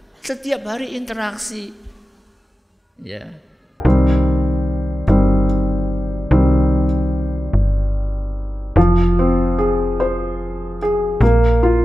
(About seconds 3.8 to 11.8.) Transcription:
3.85 fm bass C2, felt piano D#3 G3 C4
5.08 fm bass G1, felt piano D#3 G3 C4
6.31 fm bass C2, felt piano D#3 G3 C4
7.53 fm bass G1
8.76 fm bass F1, felt piano F3
9.19 felt piano C4
9.58 felt piano G#4
10.00 felt piano C5
10.82 felt piano G#4
11.21 fm bass A#1, felt piano A#3
11.63 felt piano F4

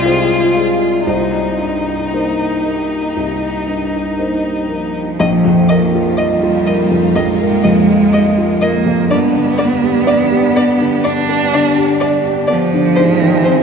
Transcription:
Already playing: upright piano C2 C3 G#3 F4 C5 D5 D#5, string section G#3 C4 F4, violin F4
0.05 upright piano G#3 F4 C5, cello G#4
0.55 upright piano G#3, cello F4
1.07 upright piano C2 C5, string section A#3 D#4 G4, violin D#4, cello D#4
1.60 upright piano G2
2.13 upright piano A#3 D#4 C5
2.65 upright piano A#3
3.17 upright piano C2
3.67 upright piano G2
4.18 upright piano A#3 D#4 C5
4.68 cello F3, upright piano A#3
5.20 upright piano A#1, string section A#3 D#4 F4, violin D#5
5.45 upright piano F2
5.69 upright piano A#3, violin D#5
5.95 upright piano F4
6.17 cello G3, violin D#5, upright piano D#5
6.43 upright piano F4
6.67 upright piano A#3, violin D#5
6.91 upright piano F2
7.15 upright piano A#1, cello G#3, violin D#5
7.41 upright piano A#3
7.64 upright piano F2, violin D#5
7.89 upright piano F4
8.13 violin D#5, upright piano D#5
8.38 upright piano F4
8.61 upright piano A#3, cello A#3, violin D#5
8.86 upright piano F2
9.10 upright piano G2, string section G3 D4 G4, cello B3, violin D5
9.35 upright piano D3
9.58 upright piano B3, violin D5
9.84 upright piano G4
10.07 upright piano D5, violin D5
10.32 upright piano G4
10.56 upright piano B3, violin D5
10.81 upright piano D3
11.04 upright piano G2, cello D4, violin D5
11.29 upright piano B3
11.53 upright piano D3, violin D5
11.78 upright piano G4
12.00 violin D5, upright piano D5
12.25 upright piano G4
12.47 cello F3, upright piano B3, violin D5
12.74 upright piano D3
12.96 upright piano G#2, string section C4 D#4 G#5, violin C5
13.22 upright piano D#3
13.45 upright piano C4, violin C5

